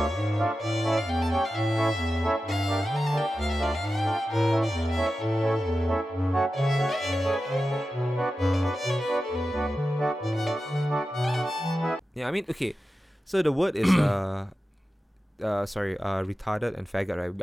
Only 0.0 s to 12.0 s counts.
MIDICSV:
0, 0, Header, 1, 4, 480
1, 0, Start_track
1, 0, Tempo, 456621
1, 670, Time_signature, 2, 2, 24, 8
1, 12608, End_track
2, 0, Start_track
2, 0, Title_t, "Violin"
2, 0, Program_c, 0, 40
2, 0, Note_on_c, 0, 73, 90
2, 389, Note_off_c, 0, 73, 0
2, 642, Note_on_c, 0, 74, 93
2, 1024, Note_on_c, 0, 77, 88
2, 1040, Note_off_c, 0, 74, 0
2, 1149, Note_on_c, 0, 79, 95
2, 1165, Note_off_c, 0, 77, 0
2, 1284, Note_on_c, 0, 81, 97
2, 1300, Note_off_c, 0, 79, 0
2, 1383, Note_off_c, 0, 81, 0
2, 1389, Note_on_c, 0, 79, 89
2, 1524, Note_on_c, 0, 77, 78
2, 1539, Note_off_c, 0, 79, 0
2, 1631, Note_on_c, 0, 76, 94
2, 1647, Note_off_c, 0, 77, 0
2, 2350, Note_off_c, 0, 76, 0
2, 2615, Note_on_c, 0, 77, 103
2, 2969, Note_on_c, 0, 79, 88
2, 2984, Note_off_c, 0, 77, 0
2, 3109, Note_on_c, 0, 82, 99
2, 3125, Note_off_c, 0, 79, 0
2, 3222, Note_on_c, 0, 81, 97
2, 3238, Note_off_c, 0, 82, 0
2, 3337, Note_on_c, 0, 79, 88
2, 3352, Note_off_c, 0, 81, 0
2, 3563, Note_off_c, 0, 79, 0
2, 3581, Note_on_c, 0, 77, 96
2, 3677, Note_off_c, 0, 77, 0
2, 3691, Note_on_c, 0, 76, 80
2, 3815, Note_on_c, 0, 74, 83
2, 3831, Note_off_c, 0, 76, 0
2, 3939, Note_on_c, 0, 77, 84
2, 3955, Note_off_c, 0, 74, 0
2, 4047, Note_on_c, 0, 79, 101
2, 4063, Note_off_c, 0, 77, 0
2, 4398, Note_off_c, 0, 79, 0
2, 4530, Note_on_c, 0, 70, 98
2, 4854, Note_off_c, 0, 70, 0
2, 4869, Note_on_c, 0, 74, 80
2, 5129, Note_off_c, 0, 74, 0
2, 5166, Note_on_c, 0, 76, 82
2, 5324, Note_on_c, 0, 73, 74
2, 5340, Note_off_c, 0, 76, 0
2, 5467, Note_on_c, 0, 69, 84
2, 5483, Note_off_c, 0, 73, 0
2, 6187, Note_off_c, 0, 69, 0
2, 6866, Note_on_c, 0, 74, 71
2, 6902, Note_on_c, 0, 73, 85
2, 6918, Note_off_c, 0, 74, 0
2, 6995, Note_off_c, 0, 73, 0
2, 7002, Note_on_c, 0, 76, 98
2, 7130, Note_on_c, 0, 73, 89
2, 7146, Note_off_c, 0, 76, 0
2, 7244, Note_on_c, 0, 76, 90
2, 7260, Note_off_c, 0, 73, 0
2, 7346, Note_on_c, 0, 74, 103
2, 7362, Note_off_c, 0, 76, 0
2, 7490, Note_on_c, 0, 73, 84
2, 7506, Note_off_c, 0, 74, 0
2, 7561, Note_on_c, 0, 74, 72
2, 7577, Note_off_c, 0, 73, 0
2, 7588, Note_on_c, 0, 73, 79
2, 7604, Note_off_c, 0, 74, 0
2, 7707, Note_on_c, 0, 71, 76
2, 7723, Note_off_c, 0, 73, 0
2, 7830, Note_on_c, 0, 73, 74
2, 7846, Note_off_c, 0, 71, 0
2, 8210, Note_off_c, 0, 73, 0
2, 8823, Note_on_c, 0, 71, 88
2, 8972, Note_on_c, 0, 74, 87
2, 8988, Note_off_c, 0, 71, 0
2, 9081, Note_off_c, 0, 74, 0
2, 9090, Note_on_c, 0, 71, 78
2, 9192, Note_off_c, 0, 71, 0
2, 9210, Note_on_c, 0, 74, 96
2, 9353, Note_on_c, 0, 73, 93
2, 9369, Note_off_c, 0, 74, 0
2, 9452, Note_off_c, 0, 73, 0
2, 9469, Note_on_c, 0, 71, 81
2, 9674, Note_off_c, 0, 71, 0
2, 9716, Note_on_c, 0, 69, 64
2, 9832, Note_on_c, 0, 71, 74
2, 9848, Note_off_c, 0, 69, 0
2, 10172, Note_off_c, 0, 71, 0
2, 10754, Note_on_c, 0, 74, 81
2, 10864, Note_off_c, 0, 74, 0
2, 10878, Note_on_c, 0, 78, 89
2, 11000, Note_on_c, 0, 74, 73
2, 11015, Note_off_c, 0, 78, 0
2, 11108, Note_off_c, 0, 74, 0
2, 11114, Note_on_c, 0, 78, 68
2, 11336, Note_off_c, 0, 78, 0
2, 11715, Note_on_c, 0, 78, 85
2, 11816, Note_on_c, 0, 81, 87
2, 11832, Note_off_c, 0, 78, 0
2, 11921, Note_on_c, 0, 78, 83
2, 11937, Note_off_c, 0, 81, 0
2, 12037, Note_off_c, 0, 78, 0
2, 12043, Note_on_c, 0, 81, 91
2, 12279, Note_off_c, 0, 81, 0
2, 12608, End_track
3, 0, Start_track
3, 0, Title_t, "Accordion"
3, 0, Program_c, 1, 21
3, 409, Note_on_c, 1, 57, 68
3, 417, Note_on_c, 1, 62, 70
3, 422, Note_on_c, 1, 65, 77
3, 540, Note_off_c, 1, 57, 0
3, 543, Note_off_c, 1, 62, 0
3, 546, Note_off_c, 1, 65, 0
3, 884, Note_on_c, 1, 57, 67
3, 895, Note_on_c, 1, 61, 61
3, 905, Note_on_c, 1, 64, 66
3, 1017, Note_off_c, 1, 57, 0
3, 1023, Note_off_c, 1, 61, 0
3, 1027, Note_off_c, 1, 64, 0
3, 1383, Note_on_c, 1, 57, 54
3, 1389, Note_on_c, 1, 61, 55
3, 1396, Note_on_c, 1, 67, 72
3, 1506, Note_off_c, 1, 57, 0
3, 1510, Note_off_c, 1, 61, 0
3, 1513, Note_off_c, 1, 67, 0
3, 1861, Note_on_c, 1, 57, 63
3, 1861, Note_on_c, 1, 61, 63
3, 1876, Note_on_c, 1, 64, 73
3, 1985, Note_off_c, 1, 57, 0
3, 1985, Note_off_c, 1, 61, 0
3, 1993, Note_off_c, 1, 64, 0
3, 2348, Note_on_c, 1, 57, 64
3, 2358, Note_on_c, 1, 61, 65
3, 2363, Note_on_c, 1, 64, 87
3, 2468, Note_off_c, 1, 57, 0
3, 2474, Note_off_c, 1, 61, 0
3, 2476, Note_off_c, 1, 64, 0
3, 2817, Note_on_c, 1, 58, 67
3, 2821, Note_on_c, 1, 62, 60
3, 2836, Note_on_c, 1, 67, 65
3, 2943, Note_off_c, 1, 58, 0
3, 2945, Note_off_c, 1, 62, 0
3, 2953, Note_off_c, 1, 67, 0
3, 3292, Note_on_c, 1, 58, 60
3, 3298, Note_on_c, 1, 62, 49
3, 3314, Note_on_c, 1, 67, 59
3, 3420, Note_off_c, 1, 58, 0
3, 3424, Note_off_c, 1, 62, 0
3, 3431, Note_off_c, 1, 67, 0
3, 3778, Note_on_c, 1, 57, 68
3, 3789, Note_on_c, 1, 62, 57
3, 3791, Note_on_c, 1, 65, 76
3, 3903, Note_off_c, 1, 57, 0
3, 3909, Note_off_c, 1, 62, 0
3, 3910, Note_off_c, 1, 65, 0
3, 4252, Note_on_c, 1, 57, 60
3, 4264, Note_on_c, 1, 62, 54
3, 4273, Note_on_c, 1, 65, 60
3, 4380, Note_off_c, 1, 57, 0
3, 4386, Note_off_c, 1, 62, 0
3, 4391, Note_off_c, 1, 65, 0
3, 4736, Note_on_c, 1, 57, 72
3, 4745, Note_on_c, 1, 61, 56
3, 4754, Note_on_c, 1, 64, 78
3, 4862, Note_off_c, 1, 57, 0
3, 4867, Note_off_c, 1, 61, 0
3, 4871, Note_off_c, 1, 64, 0
3, 5210, Note_on_c, 1, 57, 63
3, 5221, Note_on_c, 1, 61, 58
3, 5226, Note_on_c, 1, 64, 73
3, 5339, Note_off_c, 1, 57, 0
3, 5344, Note_off_c, 1, 61, 0
3, 5347, Note_off_c, 1, 64, 0
3, 5696, Note_on_c, 1, 57, 61
3, 5701, Note_on_c, 1, 61, 61
3, 5708, Note_on_c, 1, 64, 79
3, 5822, Note_off_c, 1, 57, 0
3, 5824, Note_off_c, 1, 61, 0
3, 5828, Note_off_c, 1, 64, 0
3, 6184, Note_on_c, 1, 57, 70
3, 6195, Note_on_c, 1, 61, 73
3, 6195, Note_on_c, 1, 64, 74
3, 6306, Note_off_c, 1, 57, 0
3, 6311, Note_off_c, 1, 61, 0
3, 6311, Note_off_c, 1, 64, 0
3, 6656, Note_on_c, 1, 61, 73
3, 6657, Note_on_c, 1, 57, 69
3, 6665, Note_on_c, 1, 66, 91
3, 6782, Note_off_c, 1, 57, 0
3, 6782, Note_off_c, 1, 61, 0
3, 6787, Note_off_c, 1, 66, 0
3, 7127, Note_on_c, 1, 57, 60
3, 7136, Note_on_c, 1, 61, 54
3, 7149, Note_on_c, 1, 66, 71
3, 7257, Note_off_c, 1, 57, 0
3, 7262, Note_off_c, 1, 61, 0
3, 7269, Note_off_c, 1, 66, 0
3, 7615, Note_on_c, 1, 57, 67
3, 7624, Note_on_c, 1, 61, 67
3, 7630, Note_on_c, 1, 68, 76
3, 7742, Note_off_c, 1, 57, 0
3, 7746, Note_off_c, 1, 61, 0
3, 7749, Note_off_c, 1, 68, 0
3, 8095, Note_on_c, 1, 57, 56
3, 8102, Note_on_c, 1, 61, 53
3, 8112, Note_on_c, 1, 69, 57
3, 8222, Note_off_c, 1, 57, 0
3, 8226, Note_off_c, 1, 61, 0
3, 8230, Note_off_c, 1, 69, 0
3, 8582, Note_on_c, 1, 59, 84
3, 8595, Note_on_c, 1, 62, 73
3, 8601, Note_on_c, 1, 66, 82
3, 8706, Note_off_c, 1, 59, 0
3, 8712, Note_off_c, 1, 62, 0
3, 8715, Note_off_c, 1, 66, 0
3, 9059, Note_on_c, 1, 59, 60
3, 9064, Note_on_c, 1, 62, 58
3, 9079, Note_on_c, 1, 66, 61
3, 9185, Note_off_c, 1, 59, 0
3, 9187, Note_off_c, 1, 62, 0
3, 9195, Note_off_c, 1, 66, 0
3, 9539, Note_on_c, 1, 62, 52
3, 9542, Note_on_c, 1, 59, 66
3, 9555, Note_on_c, 1, 66, 76
3, 9665, Note_off_c, 1, 62, 0
3, 9666, Note_off_c, 1, 59, 0
3, 9673, Note_off_c, 1, 66, 0
3, 10021, Note_on_c, 1, 59, 64
3, 10034, Note_on_c, 1, 62, 50
3, 10044, Note_on_c, 1, 66, 72
3, 10146, Note_off_c, 1, 59, 0
3, 10152, Note_off_c, 1, 62, 0
3, 10157, Note_off_c, 1, 66, 0
3, 10505, Note_on_c, 1, 57, 72
3, 10514, Note_on_c, 1, 62, 65
3, 10527, Note_on_c, 1, 66, 84
3, 10628, Note_off_c, 1, 57, 0
3, 10632, Note_off_c, 1, 62, 0
3, 10639, Note_off_c, 1, 66, 0
3, 10989, Note_on_c, 1, 57, 61
3, 10996, Note_on_c, 1, 62, 52
3, 11000, Note_on_c, 1, 66, 62
3, 11110, Note_off_c, 1, 57, 0
3, 11114, Note_off_c, 1, 62, 0
3, 11116, Note_off_c, 1, 66, 0
3, 11462, Note_on_c, 1, 57, 82
3, 11464, Note_on_c, 1, 62, 63
3, 11476, Note_on_c, 1, 66, 74
3, 11587, Note_off_c, 1, 57, 0
3, 11588, Note_off_c, 1, 62, 0
3, 11594, Note_off_c, 1, 66, 0
3, 11938, Note_on_c, 1, 57, 59
3, 11947, Note_on_c, 1, 62, 51
3, 11959, Note_on_c, 1, 66, 55
3, 12065, Note_off_c, 1, 57, 0
3, 12069, Note_off_c, 1, 62, 0
3, 12075, Note_off_c, 1, 66, 0
3, 12421, Note_on_c, 1, 59, 73
3, 12431, Note_on_c, 1, 64, 67
3, 12436, Note_on_c, 1, 68, 90
3, 12546, Note_off_c, 1, 59, 0
3, 12551, Note_off_c, 1, 64, 0
3, 12554, Note_off_c, 1, 68, 0
3, 12608, End_track
4, 0, Start_track
4, 0, Title_t, "Bass clarinet"
4, 0, Program_c, 2, 71
4, 0, Note_on_c, 2, 38, 108
4, 169, Note_on_c, 2, 44, 97
4, 184, Note_off_c, 2, 38, 0
4, 463, Note_off_c, 2, 44, 0
4, 650, Note_on_c, 2, 45, 85
4, 1127, Note_on_c, 2, 40, 92
4, 1143, Note_off_c, 2, 45, 0
4, 1422, Note_off_c, 2, 40, 0
4, 1606, Note_on_c, 2, 45, 94
4, 2086, Note_on_c, 2, 40, 94
4, 2102, Note_off_c, 2, 45, 0
4, 2381, Note_off_c, 2, 40, 0
4, 2573, Note_on_c, 2, 43, 87
4, 3060, Note_on_c, 2, 50, 89
4, 3076, Note_off_c, 2, 43, 0
4, 3350, Note_off_c, 2, 50, 0
4, 3531, Note_on_c, 2, 38, 88
4, 4018, Note_on_c, 2, 44, 82
4, 4034, Note_off_c, 2, 38, 0
4, 4309, Note_off_c, 2, 44, 0
4, 4509, Note_on_c, 2, 45, 110
4, 4984, Note_on_c, 2, 40, 97
4, 4999, Note_off_c, 2, 45, 0
4, 5273, Note_off_c, 2, 40, 0
4, 5469, Note_on_c, 2, 45, 96
4, 5948, Note_on_c, 2, 40, 96
4, 5964, Note_off_c, 2, 45, 0
4, 6236, Note_off_c, 2, 40, 0
4, 6427, Note_on_c, 2, 42, 98
4, 6715, Note_off_c, 2, 42, 0
4, 6900, Note_on_c, 2, 49, 105
4, 7191, Note_off_c, 2, 49, 0
4, 7380, Note_on_c, 2, 42, 82
4, 7671, Note_off_c, 2, 42, 0
4, 7862, Note_on_c, 2, 49, 91
4, 8152, Note_off_c, 2, 49, 0
4, 8340, Note_on_c, 2, 47, 90
4, 8631, Note_off_c, 2, 47, 0
4, 8825, Note_on_c, 2, 42, 108
4, 9115, Note_off_c, 2, 42, 0
4, 9300, Note_on_c, 2, 47, 91
4, 9447, Note_off_c, 2, 47, 0
4, 9780, Note_on_c, 2, 40, 78
4, 10001, Note_off_c, 2, 40, 0
4, 10015, Note_on_c, 2, 38, 83
4, 10238, Note_off_c, 2, 38, 0
4, 10265, Note_on_c, 2, 50, 89
4, 10555, Note_off_c, 2, 50, 0
4, 10749, Note_on_c, 2, 45, 89
4, 11038, Note_off_c, 2, 45, 0
4, 11223, Note_on_c, 2, 50, 94
4, 11513, Note_off_c, 2, 50, 0
4, 11703, Note_on_c, 2, 47, 96
4, 11993, Note_off_c, 2, 47, 0
4, 12188, Note_on_c, 2, 52, 87
4, 12477, Note_off_c, 2, 52, 0
4, 12608, End_track
0, 0, End_of_file